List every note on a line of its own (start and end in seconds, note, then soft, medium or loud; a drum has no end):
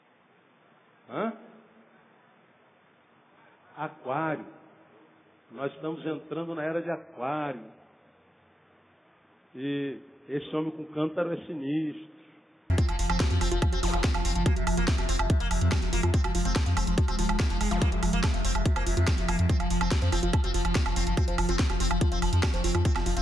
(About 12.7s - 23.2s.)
12.70 23.22 F3 medium
12.70 14.48 F4 medium
12.78 12.84 C4 loud
12.78 12.86 F4 medium
12.78 kick loud
12.78 closed hi-hat medium
12.89 12.95 F1 medium
12.89 12.95 F3 medium
12.89 12.94 F5 loud
12.89 closed hi-hat soft
12.89 high woodblock soft
12.99 13.06 F1 loud
12.99 13.05 F3 medium
12.99 open hi-hat loud
13.10 13.16 F1 medium
13.10 13.16 C4 loud
13.10 closed hi-hat soft
13.10 high woodblock medium
13.20 13.26 F3 medium
13.20 13.25 F#4 loud
13.20 kick loud
13.20 snare loud
13.20 closed hi-hat medium
13.31 13.37 F2 medium
13.31 13.37 F3 medium
13.31 13.36 F#4 medium
13.31 closed hi-hat soft
13.41 13.48 F1 loud
13.41 13.47 C4 loud
13.41 13.46 F4 medium
13.41 open hi-hat loud
13.41 high woodblock soft
13.52 13.58 F1 medium
13.52 13.58 F3 medium
13.52 13.57 F4 loud
13.52 closed hi-hat soft
13.62 13.68 F3 medium
13.62 kick loud
13.62 closed hi-hat medium
13.62 high woodblock medium
13.72 13.79 F1 medium
13.72 13.79 C4 loud
13.72 13.78 F#4 medium
13.72 closed hi-hat soft
13.83 13.90 F1 loud
13.83 13.89 F3 medium
13.83 13.86 F4 medium
13.83 open hi-hat loud
13.83 zap medium
13.93 14.00 F1 medium
13.93 14.00 F3 medium
13.93 13.97 F5 medium
13.93 closed hi-hat soft
13.93 high woodblock soft
14.04 14.10 C#4 medium
14.04 14.12 F4 medium
14.04 kick loud
14.04 snare loud
14.04 closed hi-hat medium
14.14 14.21 F1 medium
14.14 14.21 F3 medium
14.14 14.20 F5 loud
14.14 closed hi-hat soft
14.14 high woodblock medium
14.25 14.32 F1 loud
14.25 14.31 C4 medium
14.25 open hi-hat loud
14.35 14.42 F#1 medium
14.35 14.42 F3 medium
14.35 closed hi-hat soft
14.46 17.84 G#3 medium
14.46 14.52 A#3 loud
14.46 14.51 F#4 loud
14.46 kick loud
14.46 closed hi-hat medium
14.46 high woodblock soft
14.56 14.63 F1 medium
14.56 14.63 C3 medium
14.56 14.62 F#4 medium
14.56 closed hi-hat soft
14.67 14.74 F1 loud
14.67 14.73 C3 medium
14.67 14.72 F4 medium
14.67 open hi-hat loud
14.67 high woodblock medium
14.77 14.84 F1 medium
14.77 14.84 A#3 medium
14.77 14.83 F4 loud
14.77 closed hi-hat soft
14.88 14.94 C3 medium
14.88 kick loud
14.88 snare loud
14.88 closed hi-hat medium
14.98 15.05 F1 medium
14.98 15.05 C3 medium
14.98 15.04 F#4 medium
14.98 closed hi-hat soft
14.98 high woodblock soft
15.09 15.16 F1 loud
15.09 15.15 C4 medium
15.09 15.12 F4 medium
15.09 open hi-hat loud
15.19 15.26 F1 medium
15.19 15.26 C3 medium
15.19 15.23 F5 medium
15.19 closed hi-hat soft
15.19 high woodblock medium
15.30 15.36 C3 medium
15.30 15.38 F4 medium
15.30 kick loud
15.30 closed hi-hat medium
15.40 15.47 F1 medium
15.40 15.47 A#3 loud
15.40 15.46 F5 loud
15.40 closed hi-hat soft
15.51 15.58 F1 loud
15.51 15.57 C3 medium
15.51 open hi-hat loud
15.51 high woodblock soft
15.61 15.68 F2 medium
15.61 15.68 C3 medium
15.61 closed hi-hat soft
15.72 15.77 F#4 loud
15.72 kick loud
15.72 snare loud
15.72 closed hi-hat medium
15.72 high woodblock medium
15.82 15.89 F1 medium
15.82 15.89 C3 medium
15.82 15.88 F#4 medium
15.82 closed hi-hat soft
15.93 15.99 F1 loud
15.93 15.99 A#3 medium
15.93 15.98 F4 medium
15.93 open hi-hat loud
16.03 16.10 F2 medium
16.03 16.10 C3 medium
16.03 16.09 F4 loud
16.03 closed hi-hat soft
16.03 high woodblock soft
16.14 16.20 C4 loud
16.14 16.19 F4 medium
16.14 kick loud
16.14 closed hi-hat medium
16.24 16.31 F1 medium
16.24 16.31 F3 medium
16.24 16.30 F#4 medium
16.24 closed hi-hat soft
16.24 high woodblock medium
16.35 16.41 F1 loud
16.35 16.41 F3 medium
16.35 16.38 F4 medium
16.35 open hi-hat loud
16.45 16.52 F1 medium
16.45 16.52 C4 loud
16.45 16.49 F5 medium
16.45 closed hi-hat soft
16.56 16.62 F3 medium
16.56 16.64 F4 medium
16.56 kick loud
16.56 snare loud
16.56 closed hi-hat medium
16.56 high woodblock soft
16.66 16.73 F2 medium
16.66 16.73 F3 medium
16.66 16.72 F5 loud
16.66 closed hi-hat soft
16.77 16.83 F1 loud
16.77 16.83 C4 medium
16.77 open hi-hat loud
16.77 high woodblock medium
16.87 16.94 F1 loud
16.87 16.94 F3 medium
16.87 closed hi-hat soft
16.98 17.04 F3 medium
16.98 17.03 F#4 loud
16.98 kick loud
16.98 closed hi-hat medium
17.08 17.15 D#1 medium
17.08 17.15 C4 medium
17.08 17.14 F#4 medium
17.08 closed hi-hat soft
17.08 high woodblock soft
17.19 17.25 D#1 loud
17.19 17.25 F3 medium
17.19 17.24 F4 loud
17.19 open hi-hat loud
17.29 17.36 D#1 medium
17.29 17.36 F3 medium
17.29 17.35 F5 medium
17.29 closed hi-hat soft
17.29 high woodblock medium
17.40 17.46 A#3 medium
17.40 17.48 F4 loud
17.40 kick loud
17.40 snare loud
17.40 closed hi-hat medium
17.50 17.57 F1 medium
17.50 17.57 F3 medium
17.50 17.53 F4 medium
17.50 closed hi-hat soft
17.61 17.67 F1 loud
17.61 17.67 G#3 medium
17.61 17.69 F#5 medium
17.61 open hi-hat loud
17.61 high woodblock soft
17.71 17.78 F1 medium
17.71 17.77 F3 medium
17.71 17.79 F5 loud
17.71 closed hi-hat soft
17.71 zap medium
17.82 17.88 A#3 loud
17.82 17.87 F4 medium
17.82 21.19 F4 medium
17.82 kick loud
17.82 closed hi-hat medium
17.92 17.99 F1 medium
17.92 17.98 C3 medium
17.92 17.97 F#4 medium
17.92 closed hi-hat soft
18.03 18.09 F1 loud
18.03 18.09 C3 medium
18.03 18.06 F4 medium
18.03 open hi-hat loud
18.03 high woodblock soft
18.13 18.20 F1 medium
18.13 18.19 A#3 medium
18.13 18.16 F5 medium
18.13 closed hi-hat soft
18.24 18.30 C3 medium
18.24 18.32 F4 medium
18.24 kick loud
18.24 snare loud
18.24 closed hi-hat medium
18.24 high woodblock medium
18.34 18.41 F1 medium
18.34 18.40 C3 medium
18.34 18.39 F5 loud
18.34 closed hi-hat soft
18.45 18.51 F1 loud
18.45 18.51 C4 loud
18.45 open hi-hat loud
18.55 18.62 F1 medium
18.55 18.61 C3 medium
18.55 closed hi-hat soft
18.55 high woodblock soft
18.65 18.72 C3 medium
18.65 18.71 F#4 loud
18.65 kick loud
18.65 closed hi-hat medium
18.76 18.83 F1 medium
18.76 18.82 A#3 medium
18.76 18.81 C5 loud
18.76 closed hi-hat soft
18.76 high woodblock medium
18.86 18.93 F1 loud
18.86 18.93 C3 medium
18.86 18.92 F4 medium
18.86 open hi-hat loud
18.97 19.04 F2 medium
18.97 19.03 C3 medium
18.97 19.02 F4 loud
18.97 closed hi-hat soft
19.08 19.13 F4 medium
19.08 kick loud
19.08 snare loud
19.08 closed hi-hat medium
19.08 high woodblock soft
19.18 19.25 F1 medium
19.18 19.24 C3 medium
19.18 19.23 F#4 medium
19.18 closed hi-hat soft
19.28 19.35 F1 loud
19.28 19.35 A#3 medium
19.28 19.32 F4 medium
19.28 open hi-hat loud
19.28 high woodblock medium
19.39 19.46 F2 medium
19.39 19.45 C3 medium
19.39 19.42 F5 medium
19.39 closed hi-hat soft
19.49 19.56 C4 loud
19.49 19.58 F4 medium
19.49 kick loud
19.49 closed hi-hat medium
19.60 19.67 F1 medium
19.60 19.66 F3 medium
19.60 19.65 F5 loud
19.60 closed hi-hat soft
19.60 high woodblock soft
19.70 19.77 F1 loud
19.70 19.77 F3 medium
19.70 open hi-hat loud
19.81 19.88 F1 medium
19.81 19.87 C4 loud
19.81 closed hi-hat soft
19.81 high woodblock medium
19.91 19.98 F3 medium
19.91 19.97 F#4 loud
19.91 kick loud
19.91 snare loud
19.91 closed hi-hat medium
20.02 20.09 F2 medium
20.02 20.08 F3 medium
20.02 20.07 C5 loud
20.02 closed hi-hat soft
20.12 20.19 F1 loud
20.12 20.19 C4 medium
20.12 20.18 F4 medium
20.12 open hi-hat loud
20.12 high woodblock soft
20.23 20.30 F1 loud
20.23 20.29 F3 medium
20.23 20.28 F4 loud
20.23 closed hi-hat soft
20.33 kick loud
20.33 closed hi-hat medium
20.33 high woodblock medium
20.44 20.51 F1 medium
20.44 20.50 C4 loud
20.44 20.49 F#4 medium
20.44 closed hi-hat soft
20.54 20.61 F1 loud
20.54 20.61 F3 medium
20.54 20.58 F4 medium
20.54 open hi-hat loud
20.65 20.72 F1 medium
20.65 20.71 F3 medium
20.65 20.68 F5 medium
20.65 closed hi-hat soft
20.65 high woodblock soft
20.75 20.82 C#4 medium
20.75 20.83 F4 medium
20.75 kick loud
20.75 snare loud
20.75 closed hi-hat medium
20.86 20.92 F1 medium
20.86 20.92 F3 medium
20.86 20.91 F5 loud
20.86 closed hi-hat soft
20.86 high woodblock medium
20.96 21.03 F1 loud
20.96 21.03 C4 medium
20.96 open hi-hat loud
21.07 21.13 F#1 medium
21.07 21.13 F3 medium
21.07 closed hi-hat soft
21.17 21.24 C4 loud
21.17 23.22 D#4 medium
21.17 21.23 F#4 loud
21.17 kick loud
21.17 closed hi-hat medium
21.17 high woodblock soft
21.28 21.34 F1 medium
21.28 21.34 F3 medium
21.28 21.33 C5 loud
21.28 closed hi-hat soft
21.38 21.45 F1 loud
21.38 21.45 F3 medium
21.38 21.44 F4 medium
21.38 open hi-hat loud
21.38 high woodblock medium
21.49 21.55 F1 medium
21.49 21.55 C4 loud
21.49 21.54 F4 loud
21.49 closed hi-hat soft
21.59 21.66 F3 medium
21.59 kick loud
21.59 snare loud
21.59 closed hi-hat medium
21.70 21.76 F1 medium
21.70 21.76 F3 medium
21.70 21.75 F#4 medium
21.70 closed hi-hat soft
21.70 high woodblock soft
21.80 21.87 F1 loud
21.80 21.87 C4 medium
21.80 21.83 F4 medium
21.80 open hi-hat loud
21.91 21.97 F1 medium
21.91 21.97 F3 medium
21.91 21.94 F5 medium
21.91 closed hi-hat soft
21.91 high woodblock medium
22.01 22.08 F3 medium
22.01 22.09 F4 medium
22.01 kick loud
22.01 closed hi-hat medium
22.12 22.18 F1 medium
22.12 22.18 C4 loud
22.12 22.17 F5 loud
22.12 closed hi-hat soft
22.22 22.29 F1 loud
22.22 22.29 F3 medium
22.22 open hi-hat loud
22.22 high woodblock soft
22.33 22.39 F2 loud
22.33 22.39 F3 medium
22.33 closed hi-hat soft
22.43 22.49 C#4 medium
22.43 22.49 F#4 loud
22.43 kick loud
22.43 snare loud
22.43 closed hi-hat medium
22.43 high woodblock medium
22.54 22.60 F1 medium
22.54 22.60 F3 medium
22.54 22.59 C5 loud
22.54 closed hi-hat soft
22.64 22.71 F1 loud
22.64 22.70 C4 medium
22.64 22.70 F4 medium
22.64 open hi-hat loud
22.75 22.81 F2 medium
22.75 22.81 F3 medium
22.75 22.80 F4 loud
22.75 closed hi-hat soft
22.75 high woodblock soft
22.85 22.91 C4 loud
22.85 22.91 F4 medium
22.85 kick loud
22.85 closed hi-hat medium
22.96 23.02 F1 medium
22.96 23.02 F3 medium
22.96 23.01 F#4 medium
22.96 snare soft
22.96 closed hi-hat soft
22.96 high woodblock medium
23.06 23.13 F1 loud
23.06 23.12 F3 medium
23.06 23.09 F4 medium
23.06 open hi-hat loud
23.17 23.22 F1 medium
23.17 23.22 C4 medium
23.17 23.20 F5 medium
23.17 closed hi-hat soft